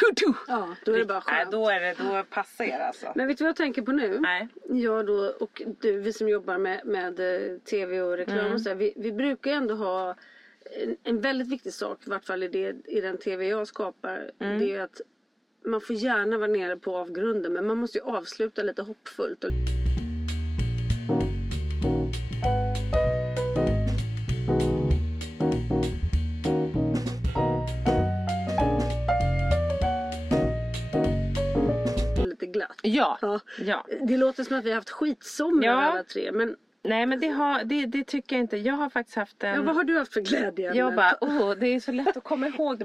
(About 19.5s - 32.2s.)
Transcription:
Already playing: upright bass B1
19.67 hi-hat pedal, ride
19.86 kick, ride
19.97 upright bass D#2, kick, ride
20.28 hi-hat pedal, ride
20.58 upright bass A#1, kick, ride
20.78 ride
20.90 upright bass A#2, hi-hat pedal, ride
21.09 upright piano D#3 A#3 C#4 F#4
21.20 upright bass F#1, kick, ride
21.51 upright bass D2, hi-hat pedal, ride
21.70 ride
21.81 upright bass A#1, upright piano D#3 A#3 C#4 F#4, kick, ride
22.13 hi-hat pedal, ride
22.31 upright bass A#1, ride
22.42 upright bass G#1, upright piano B4 F#5, kick, ride
22.75 hi-hat pedal, ride
22.93 upright piano B4 D#5, kick, ride
23.04 upright bass B1
23.36 upright piano B4, hi-hat pedal, ride
23.55 upright piano D#3 G#3 B3 F#4 D#5, ride
23.67 upright bass G#1, kick, ride
23.86 snare
23.97 upright bass A1, hi-hat pedal, ride
24.17 ride
24.28 upright bass B1, kick, ride
24.48 upright piano D#3 G#3 B3 F#4
24.60 hi-hat pedal, ride
24.78 upright bass C#2
24.90 upright bass D#2, kick, ride
25.21 hi-hat pedal, ride
25.40 upright piano D#3 A#3 C#4 F#4, ride
25.51 upright bass A#1, kick, ride
25.70 upright piano D#3 A#3 C#4 F#4
25.83 hi-hat pedal, ride
25.92 upright bass D#2
26.02 upright bass E2
26.13 upright bass D#2, kick, ride
26.44 upright piano D#3 A#3 C#4 F#4, hi-hat pedal, ride
26.74 upright bass A#1, upright piano D#3 A#3 C#4 D#4
26.94 snare
27.05 snare, hi-hat pedal
27.24 kick, crash
27.35 upright bass B1, upright piano D#3 A#3 B3 F#4 D#5 A#5, kick
27.67 hi-hat pedal, ride
27.85 upright piano D#3 A#3 B3 F#4 D#5 F#5, snare, ride
27.97 upright bass F#2
28.27 upright piano F5, hi-hat pedal, ride
28.47 upright piano D#5, snare
28.58 upright bass A#1, upright piano D3 A#3 C#4 G#4 D5 G#5, kick, ride
28.79 snare
28.90 hi-hat pedal, ride
29.08 upright piano D5 F5
29.20 upright bass F1, kick, ride
29.39 ride
29.50 upright bass E2, upright piano D5, hi-hat pedal, ride
29.70 upright piano C#5, ride
29.81 upright bass D#2, upright piano C#5 F#5, kick, ride
30.12 hi-hat pedal, ride
30.31 upright bass C#2, upright piano D#3 A#3 C#4 F#4 D#5, snare, ride
30.42 upright bass A#1
30.74 hi-hat pedal, ride
30.92 upright piano D#3 A#3 C#4 F#4 D#5, muted upright bass stroke, ride
31.04 upright bass F#1, kick, ride
31.35 upright piano C#5, hi-hat pedal, ride
31.55 upright piano D3 A#3 C#4 G#4
31.65 upright bass A#1, upright piano G#4 D5
31.85 snare
31.96 upright bass A1, snare, hi-hat pedal
32.16 upright piano F#3 A#3 B3 G#4, kick, crash

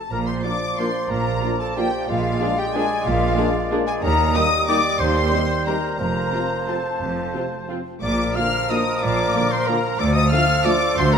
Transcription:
0.10 double bass section A#1, cello section A#2, bassoon F3, clarinet A#4, oboe D5, violin section A#5, flute A#5
0.26 clarinet C5, violin section C6, flute C6
0.44 trombone section F3 A#3, viola section A#3 F4, french horn section A#3 D4, clarinet D5, violin section D6, flute D6
0.77 trombone section F3 A#3, viola section A#3 F4, french horn section A#3 D4, clarinet C5, violin section C6, flute C6
1.10 double bass section A#1, cello section A#2, clarinet A#4, violin section A#5, flute A#5
1.43 trombone section F3 A#3, french horn section A#3 D4, viola section A#3 F4
1.60 clarinet A4, violin section A5, flute A5
1.76 trombone section F3 A#3, viola section A#3 F4, french horn section A#3 D4, clarinet G4, violin section G5, flute G5
2.02 violin section G5
2.07 double bass section A#1, cello section A#2, bassoon G#3, clarinet F4, oboe D5, violin section F5, flute F5
2.41 trombone section F3 G#3, french horn section A#3 D4, viola section D4 G#4
2.58 clarinet G4, violin section G5, flute G5
2.73 trombone section F3 G#3, french horn section A#3 D4, viola section D4 G#4, clarinet G#4, violin section G#5, flute G#5
3.05 double bass section A#1, cello section A#2, clarinet F4, violin section F5, flute F5
3.38 trombone section F3 G#3, french horn section A#3 D4, viola section D4 G#4
3.71 trombone section F3 G#3, french horn section A#3 D4, viola section D4 G#4
3.87 clarinet G#4, flute G#5, violin section G#5
4.03 cello section D#2, double bass section D#2, bassoon G3, clarinet A#4, oboe D#5, violin section A#5, flute A#5
4.34 trombone section D#3 G3, french horn section A#3 D#4, viola section D#4 G4, clarinet D#5, violin section D#6, flute D#6
4.67 trombone section D#3 G3, french horn section A#3 D#4, viola section D#4 G4, clarinet D5, violin section D6, flute D6
5.00 double bass section D#2, cello section D#2, clarinet C5, oboe C5, violin section C6, flute C6
5.31 trombone section D#3 G3, french horn section G3 D#4, viola section C4 G4
5.65 trombone section D#3 G3, french horn section G3 D#4, viola section C4 G4, clarinet A#4, violin section A#5, flute A#5
5.98 double bass section F1, cello section F2, bassoon F3, clarinet A#4, oboe C5, violin section A#5, flute A#5
6.32 trombone section C3 F3, french horn section C4 F4, viola section C4 F4
6.68 trombone section C3 F3, french horn section C4 F4, viola section C4 F4, clarinet A4, violin section A5, flute A5
7.01 double bass section F1, cello section F2
7.34 trombone section C3 F3, french horn section C4 F4, viola section C4 F4
7.68 trombone section C3 F3, french horn section C4 F4, viola section C4 F4
8.02 double bass section A#1, cello section A#2, bassoon F3, oboe A#4, clarinet D5, violin section D6, flute D6
8.35 trombone section D3 F3, viola section A#3 F4, french horn section A#3 F4, clarinet F5, violin section F6, flute F6
8.70 trombone section D3 F3, french horn section A#3 F4, viola section A#3 F4, clarinet D#5, flute D#6, violin section D#6
8.97 violin section D#6
9.02 double bass section A#1, cello section A#2, clarinet D5, violin section D6, flute D6
9.34 trombone section D3 F3, french horn section A#3 F4, viola section A#3 F4
9.51 clarinet C5, violin section C6, flute C6
9.67 trombone section D3 F3, viola section A#3 F4, french horn section A#3 F4, clarinet A#4, violin section A#5, flute A#5
9.99 double bass section D2, cello section D2, bassoon F3, oboe A4, clarinet D5, violin section D6, flute D6
10.14 clarinet D#5, violin section D#6, flute D#6
10.31 trombone section D3 F3, viola section A3 F4, french horn section A3 F4, clarinet F5, violin section F6, flute F6
10.65 trombone section D3 F3, french horn section A3 F4, viola section A3 F4, clarinet D5, violin section D6, flute D6
10.97 double bass section D2, cello section D2, clarinet C5, flute C6, violin section C6
11.12 clarinet A#4, violin section A#5, flute A#5

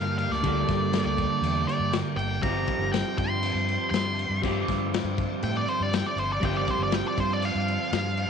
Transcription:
Already playing: fingered electric bass G2, clean electric guitar G2 D3 G3 A#3 D4 A4, synth drone G2 D3, transistor combo organ G3 A#3 G4, lead electric guitar F5
0.18 lead electric guitar F5, crash
0.29 fingered electric bass D2, lead electric guitar D5, snare
0.43 clean electric guitar G2 D3 G3 A#3 D4 A4, kick, crash
0.69 fingered electric bass G2, kick, snare, crash
0.93 snare, crash
1.04 fingered electric bass D2, lead electric guitar D5
1.18 kick, crash
1.41 fingered electric bass E2, crash
1.68 lead electric guitar D5, crash
1.79 fingered electric bass G2
1.93 snare, crash
2.16 fingered electric bass G1, lead electric guitar G5, crash
2.42 fingered electric bass G1, synth drone G2 D3, transistor combo organ F3 C4, clean electric guitar G3 C4 F4 G4, lead electric guitar A#5, kick, crash
2.67 kick, crash
2.79 fingered electric bass G1
2.93 lead electric guitar G5, snare, crash
3.18 fingered electric bass G2, lead electric guitar G5, kick, crash
3.29 lead electric guitar C6
3.43 crash
3.54 fingered electric bass G2
3.68 crash
3.91 fingered electric bass G2, lead electric guitar C6, snare, crash
4.19 crash
4.29 fingered electric bass G2
4.42 clean electric guitar G3 C4 F4 G4, kick, crash
4.68 fingered electric bass G2, kick, snare, crash
4.94 snare, crash
5.04 fingered electric bass G2
5.18 kick, crash
5.43 fingered electric bass A2, lead electric guitar G5, crash
5.57 lead electric guitar D5
5.68 lead electric guitar C5, crash
5.80 fingered electric bass G2, lead electric guitar D5
5.93 lead electric guitar G5, snare, crash
6.06 lead electric guitar D5
6.16 fingered electric bass G1, lead electric guitar C5, crash
6.32 lead electric guitar D5
6.40 fingered electric bass G1, clean electric guitar G3 C4 F4 G4, kick, crash
6.45 lead electric guitar G5, transistor combo organ A5
6.57 lead electric guitar D5
6.68 lead electric guitar C5, kick, crash
6.79 fingered electric bass G1
6.83 lead electric guitar D5
6.92 lead electric guitar G5, snare, crash
7.08 lead electric guitar D5
7.18 fingered electric bass G2, lead electric guitar C5, kick, crash
7.33 lead electric guitar D5
7.42 lead electric guitar F5, crash
7.55 fingered electric bass G2
7.68 crash
7.92 fingered electric bass G2, snare, crash
8.17 crash

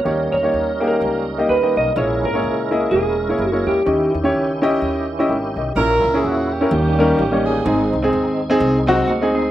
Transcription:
Already playing: electric slide guitar C#5
0.04 upright bass D#2, upright piano D#3 A#3 D#4 G4 C#5, tonewheel organ F#3 C#4 D#4 A#4
0.12 tonewheel organ G3
0.32 upright bass E2, electric slide guitar C#5
0.43 upright piano A#3 D#4 G4 C#5
0.53 upright bass D#2
0.80 upright piano A#3 D#4 G4 G#4
0.87 upright piano A#4
1.01 upright bass C#2
1.38 upright piano A#3 D#4 G4 D#5
1.48 upright bass D#2, electric slide guitar B4
1.62 upright piano A#3 D#4 G4 D#5
1.76 upright bass B1, electric slide guitar D#5
1.96 upright bass A#1, upright piano A#2 A#3 E4 G#4 C#5, tonewheel organ G#3 C#4 E4 A#4, electric slide guitar C#5
2.23 upright bass G#1, electric slide guitar A#4
2.33 upright piano A#3 E4 G#4 C#5
2.43 upright bass C#2
2.71 upright piano A#3 E4 G#4 D#5
2.91 upright bass E1, electric slide guitar G#4
3.29 upright piano A#3 E4 G#4 C#5
3.39 upright bass F#1
3.49 upright piano A#3 E4 G#4, electric slide guitar F#4
3.53 upright piano C#5
3.66 upright bass E2, electric slide guitar G4
3.86 upright bass D#2, upright piano D#3 C#4 E4 G4 D#5, tonewheel organ D#3 C#4 E4 G4
4.14 upright bass E2
4.24 upright piano C#4 E4 G4 C#5
4.35 upright bass C#2
4.62 upright piano C#4 E4 G4 D#5
4.82 upright bass D#2
5.19 upright piano C#4 E4 G4 D#5
5.29 upright bass G#1, upright piano A#4 G5
5.56 upright bass B1, upright piano G4 D#5
5.76 upright bass A#1, upright piano A#2 C#4 E4 A#4, tonewheel organ A#3 C#4 D#4, horn section C#4 E4 A#4
5.83 tonewheel organ E4
6.04 upright bass C#2
6.14 upright piano C#4 E4 G#4
6.24 upright bass E2, horn section F#4
6.51 horn section A#3 C#4 G4
6.61 upright piano C#4 E4 A#4
6.71 upright bass D#2, upright piano D#3, tonewheel organ D#3 G3 A#3 C#4 G4
6.99 upright piano G3 A#3 C#4 D#4 A#4
7.19 upright bass A1
7.32 upright piano G3 A#3 C#4 D#4 C#5
7.46 horn section C4 D#4 G#4
7.65 upright bass G#1, upright piano G#2 C4 D#4 G#4, tonewheel organ G#3 C4 D#4
7.93 upright bass C2
8.02 upright piano C4 D#4 G#4
8.13 upright bass D#2
8.50 upright piano C4 D#4 G#4
8.60 upright bass C2
8.87 clean electric guitar F#3 D#4, upright piano C4 D#4 F#4
9.07 upright bass D2, clean electric guitar A#3 F#4
9.21 upright piano C4 D#4 G#4
9.35 clean electric guitar C4 G#4

